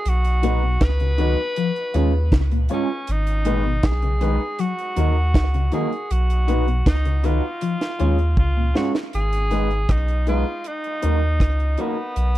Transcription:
Already playing: tenor saxophone G#4
0.06 sub bass B1, tenor saxophone F#4, closed hi-hat
0.24 closed hi-hat
0.42 clean electric guitar A#2 F#3 B3 D#4, grand piano D#4 F#4 B4, closed hi-hat
0.63 clean electric guitar B2
0.81 sub bass C#2, tenor saxophone B4, kick, snare, closed hi-hat
1.00 clean electric guitar C#3, grand piano F#4 B4, closed hi-hat
1.18 clean electric guitar D#3 F#3 B3 D#4, grand piano D#4 F#4 B4, closed hi-hat
1.56 clean electric guitar F3, closed hi-hat
1.76 closed hi-hat
1.94 sub bass D#2, clean electric guitar D#3 G#3 C#4 F4, grand piano F4 G#4 C#5, closed hi-hat
2.32 sub bass C#2, clean electric guitar C#3, kick, snare, closed hi-hat
2.51 clean electric guitar A#2, closed hi-hat
2.69 clean electric guitar G#2 G#3 C#4 F4, grand piano F4 G#4 C#5, closed hi-hat
2.73 tenor saxophone C#4
3.07 sub bass G#1, tenor saxophone D#4, closed hi-hat
3.27 closed hi-hat
3.45 clean electric guitar A#2 G#3 B3 D#4, grand piano D#4 G#4 B4, closed hi-hat
3.65 clean electric guitar B2
3.83 sub bass B1, tenor saxophone G#4, kick, snare, closed hi-hat
4.02 clean electric guitar C#3, grand piano G#4 B4, closed hi-hat
4.21 clean electric guitar D#3 G#3 B3 D#4, grand piano D#4 G#4 B4, closed hi-hat
4.59 clean electric guitar F#3, tenor saxophone F#4, closed hi-hat
4.79 closed hi-hat
4.96 sub bass D#2, clean electric guitar D#3 F#3 A#3 D#4, grand piano D#4 F#4 A#4, closed hi-hat
5.34 sub bass C#2, kick, snare, closed hi-hat
5.54 clean electric guitar C#3, closed hi-hat
5.72 clean electric guitar D#3 F#3 A#3 D#4, grand piano D#4 F#4 A#4, tenor saxophone G#4, closed hi-hat
5.92 closed hi-hat
6.11 sub bass B1, tenor saxophone F#4, closed hi-hat
6.30 closed hi-hat
6.47 clean electric guitar A#2 F#3 B3 D#4, grand piano D#4 F#4 B4, closed hi-hat
6.67 clean electric guitar B2, closed hi-hat
6.86 sub bass C#2, tenor saxophone D#4, kick, snare, closed hi-hat
7.05 clean electric guitar C#3, grand piano F#4 B4, closed hi-hat
7.23 clean electric guitar D#3 F#3 B3 D#4, grand piano D#4 F#4 B4, tenor saxophone F4, closed hi-hat
7.61 clean electric guitar F3, closed hi-hat
7.81 snare, closed hi-hat
7.99 sub bass D#2, clean electric guitar D#3 G#3 C#4 F4, grand piano F4 G#4 C#5, closed hi-hat
8.19 closed hi-hat
8.37 sub bass C#2, clean electric guitar C#3, tenor saxophone F4, kick
8.57 clean electric guitar A#2
8.74 clean electric guitar G#2 G#3 C#4 F4, grand piano F4 G#4 C#5, tenor saxophone F#4, snare
8.95 snare
9.13 sub bass G#1, tenor saxophone G#4, closed hi-hat
9.33 closed hi-hat
9.51 clean electric guitar G#3 B3 D#4, grand piano D#4 G#4 B4, closed hi-hat
9.70 closed hi-hat
9.89 sub bass B1, tenor saxophone D#4, kick, cross-stick, closed hi-hat
10.08 closed hi-hat
10.26 clean electric guitar G#3 B3 D#4, grand piano D#4 G#4 B4, tenor saxophone F4, closed hi-hat
10.64 tenor saxophone D#4, closed hi-hat
10.84 closed hi-hat
11.02 sub bass D#2, clean electric guitar F#3 A#3 D#4, grand piano D#4 F#4 A#4, closed hi-hat
11.40 sub bass C#2, kick, cross-stick, closed hi-hat
11.60 closed hi-hat
11.77 clean electric guitar F#3 A#3 D#4, tenor saxophone B3, grand piano D#4 F#4 A#4, closed hi-hat
12.16 sub bass B1, closed hi-hat

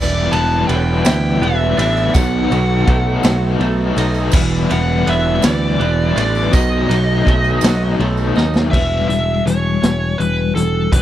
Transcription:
Already playing: picked electric bass E1, overdriven electric guitar E3 G3 B3, lead electric guitar D5
0.00 overdriven electric guitar E4
0.32 picked electric bass E1, overdriven electric guitar B3 E4, lead electric guitar A5, ride, tambourine
0.36 overdriven electric guitar G3
0.67 picked electric bass E1, overdriven electric guitar E3 G3, lead electric guitar G5, ride
0.72 overdriven electric guitar B3 E4
1.03 picked electric bass D2, clean electric guitar E3, overdriven electric guitar B3 E4, lead electric guitar G5, snare, ride, tambourine
1.08 overdriven electric guitar G3
1.40 picked electric bass E1, overdriven electric guitar E3 G3, lead electric guitar E5, ride
1.44 overdriven electric guitar B3 E4
1.77 picked electric bass A1, overdriven electric guitar B3 E4, clean electric guitar D4, lead electric guitar E5, ride, tambourine
1.81 overdriven electric guitar G3
1.97 tambourine
2.14 picked electric bass B1, overdriven electric guitar B2 D#3 F#3 B3 D#4 A4, lead electric guitar F#5, kick, ride, tambourine
2.51 picked electric bass B1, overdriven electric guitar F#3 B3 D#4 A4, ride, tambourine
2.87 picked electric bass B1, overdriven electric guitar F#3 B3 D#4 A4, clean electric guitar A3, kick, ride
3.23 picked electric bass B1, overdriven electric guitar F#3 B3 D#4 A4, snare, ride, tambourine
3.59 picked electric bass B1, overdriven electric guitar F#3 B3 D#4 A4, clean electric guitar A3, ride
3.96 picked electric bass B1, overdriven electric guitar F#3 B3 D#4 A4, ride, tambourine
4.14 tambourine
4.32 picked electric bass E1, overdriven electric guitar E3 G3 B3 E4, kick, crash, tambourine
4.70 picked electric bass E1, overdriven electric guitar G3 B3 E4, lead electric guitar F#5, ride, tambourine
5.06 picked electric bass E1, overdriven electric guitar E3 G3 B3 E4, lead electric guitar E5, ride
5.42 picked electric bass D2, clean electric guitar E3, overdriven electric guitar G3 B3 E4, lead electric guitar D5, snare, ride, tambourine
5.79 picked electric bass E1, overdriven electric guitar E3 G3 B3 E4, ride
6.14 picked electric bass A1, overdriven electric guitar G3 B3 E4, clean electric guitar D4, lead electric guitar D5, ride, tambourine
6.35 tambourine
6.51 picked electric bass B1, overdriven electric guitar B2 F#3 A3 D#4, lead electric guitar D#5, kick, ride, tambourine
6.88 picked electric bass B1, overdriven electric guitar F#3 A3 D#4, ride, tambourine
7.25 picked electric bass B1, overdriven electric guitar B2 F#3 A3 D#4, kick, ride
7.44 tambourine
7.61 picked electric bass B1, overdriven electric guitar F#3 A3 D#4, snare, ride, tambourine
7.98 picked electric bass B1, overdriven electric guitar B2 F#3 A3 D#4, ride
8.17 tambourine
8.35 picked electric bass D#2, overdriven electric guitar F#3 A3 D#4, snare, tambourine
8.54 snare, tambourine
8.71 picked electric bass E1, overdriven electric guitar E3 G3 B3, lead electric guitar E5, kick, crash
9.08 picked electric bass E1, overdriven electric guitar E3 G3, lead electric guitar E5, closed hi-hat
9.46 picked electric bass E1, overdriven electric guitar E3 G3, lead electric guitar C#5, closed hi-hat
9.82 picked electric bass E1, overdriven electric guitar E3 G3, snare, closed hi-hat
10.18 picked electric bass E1, overdriven electric guitar E3 G3, lead electric guitar B4, closed hi-hat
10.55 picked electric bass E1, overdriven electric guitar E3 G3, lead electric guitar A4, closed hi-hat
10.92 picked electric bass E1, overdriven electric guitar E3 G3 B3, lead electric guitar B4, kick, closed hi-hat

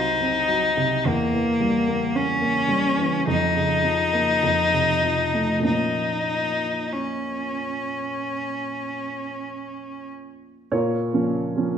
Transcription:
Already playing: grand piano C2 C3 F#3 C4, cello D#4
0.20 grand piano C4
0.48 grand piano F#3
0.77 grand piano C3
1.05 grand piano E2, cello A#3
1.33 grand piano E3
1.60 grand piano G3
1.88 grand piano A#3
2.15 grand piano C#4, cello C#4
2.41 grand piano A#3
2.68 grand piano G3
2.99 grand piano E3
3.27 grand piano F2, cello D#4
3.55 grand piano C#3
3.84 grand piano F3
4.13 grand piano A#3
4.43 grand piano F2
4.74 grand piano C3
5.03 grand piano F3
5.33 grand piano A3
5.60 grand piano A#2 F3 A#3 C#4
5.66 cello D#4
6.93 cello C#4
10.72 grand piano A#2 F4 A#4 C#5
11.13 grand piano F3 A#3 C#4
11.57 grand piano F3 A#3 C#4

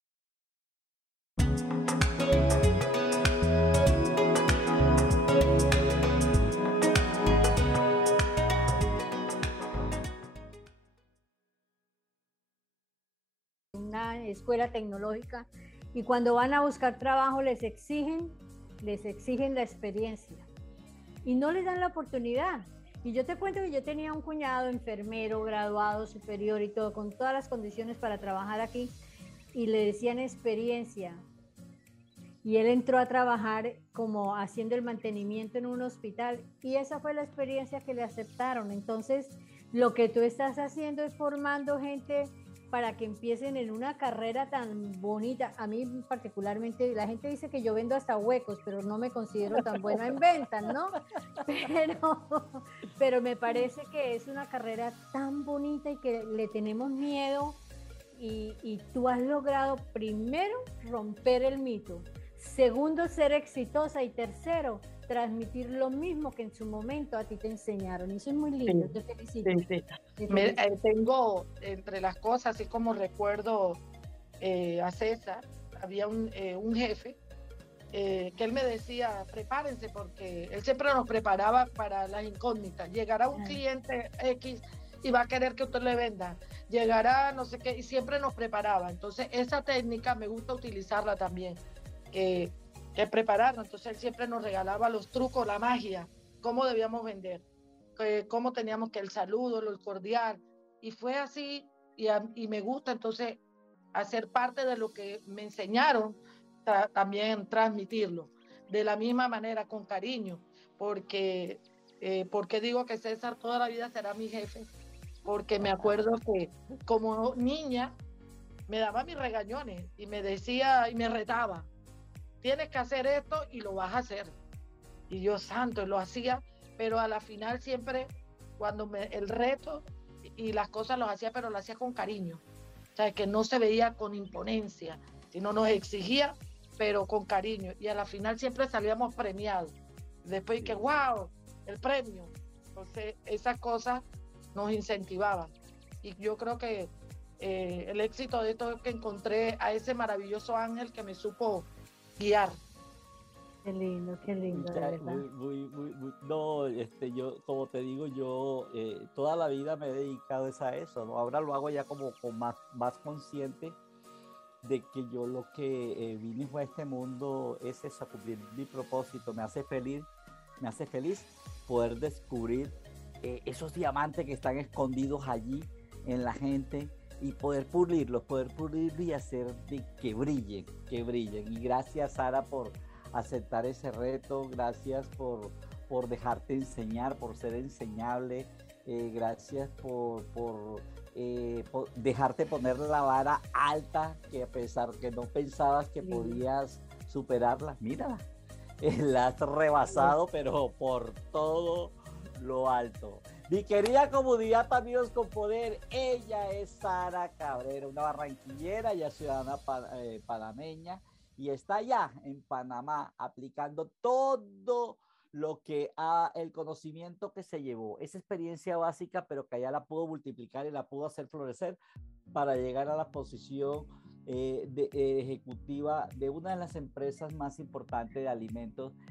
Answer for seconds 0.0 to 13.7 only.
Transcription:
1.38 fretless electric bass C#2, tine electric piano E3 B3 C#4, oud B3, ambient pad G#4 C#5 E5 B5, synth texture G#4 G#5, kick, cabasa
1.42 tine electric piano G#4
1.57 cabasa
1.71 darbuka ka
1.88 darbuka ka, darbuka tek, cabasa
2.01 finger snap, kick, cabasa
2.18 tine electric piano E3 B3 C#4 G#4, oud C#4, cabasa
2.32 fretless electric bass C#2, oud E4
2.50 darbuka ka, darbuka tek, cabasa
2.63 fretless electric bass F#2, oud G#4, kick, cabasa
2.81 oud B4, darbuka tek, darbuka dum, cabasa
2.94 oud B3
3.12 darbuka ka, darbuka tek, cabasa
3.25 finger snap, kick, cabasa
3.42 fretless electric bass E2, cabasa
3.74 oud C#4, darbuka ka, darbuka dum, cabasa
3.85 fretless electric bass C#2, tine electric piano E3 B3 C#4 F#4, oud E4, kick, cabasa
4.05 cabasa
4.17 oud G#4, darbuka ka
4.35 oud B4, darbuka ka, darbuka tek, cabasa
4.48 oud B3, finger snap, kick, cabasa
4.66 tine electric piano E3 B3 C#4 G#4, cabasa
4.79 fretless electric bass C#2, darbuka dum
4.98 darbuka ka, darbuka tek, cabasa
5.10 kick, cabasa
5.26 tine electric piano E3 B3 C#4, oud C#4, darbuka tek, darbuka dum, cabasa
5.30 tine electric piano G#4
5.41 fretless electric bass C#2, oud E4
5.59 cabasa
5.72 oud G#4, finger snap, kick, cabasa
5.90 oud B4, cabasa
6.03 oud B3, darbuka tek
6.21 cabasa
6.32 fretless electric bass G#1, tine electric piano F#3 B3 D#4, ambient pad D#5 F#5 B5, kick, cabasa
6.36 tine electric piano G#4
6.52 cabasa
6.65 darbuka ka
6.82 oud D#4, darbuka ka, darbuka tek, cabasa
6.95 oud F#4, finger snap, kick, cabasa
7.13 tine electric piano F#3 B3 D#4 G#4, cabasa
7.26 fretless electric bass G#1, oud G#4
7.44 oud B4, darbuka ka, darbuka tek, cabasa
7.57 fretless electric bass C#2, oud B3, kick, cabasa
7.74 darbuka tek, darbuka dum, cabasa
8.06 darbuka ka, darbuka tek, cabasa
8.19 finger snap, kick, cabasa
8.37 fretless electric bass B1, oud D#4, cabasa
8.50 oud F#4
8.68 darbuka ka, darbuka dum, cabasa
8.79 fretless electric bass G#1, tine electric piano F#3 B3 D#4, oud G#4, kick, cabasa
8.83 tine electric piano F#4
8.99 oud B4, cabasa
9.12 oud B3, darbuka ka
9.29 darbuka ka, darbuka tek, cabasa
9.43 finger snap, kick, cabasa
9.60 tine electric piano F#3 B3 D#4 G#4, cabasa
9.74 fretless electric bass G#1, darbuka dum
9.92 oud D#4, darbuka ka, darbuka tek, cabasa
10.04 oud F#4, kick, cabasa
10.21 tine electric piano F#3 B3 D#4 G#4, darbuka tek, darbuka dum, cabasa
10.35 fretless electric bass G#1, oud D#4
10.53 oud G#4, cabasa
10.66 oud F#4, finger snap, kick, cabasa
10.85 cabasa
10.97 oud B4, darbuka tek
11.16 cabasa

